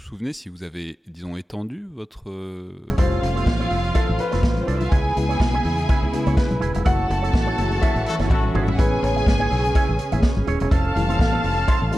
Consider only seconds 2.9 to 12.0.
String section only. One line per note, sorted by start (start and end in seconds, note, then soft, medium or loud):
2.90 4.88 C#4 medium
2.98 4.90 F3 medium
2.98 4.90 F4 medium
4.93 6.84 C#3 medium
4.93 6.84 B3 medium
4.93 6.84 E4 medium
6.85 8.77 E3 medium
6.85 11.97 C#4 medium
6.85 8.77 F#4 medium
8.78 10.69 C#3 medium
8.78 10.69 G#4 medium
10.71 11.97 F5 medium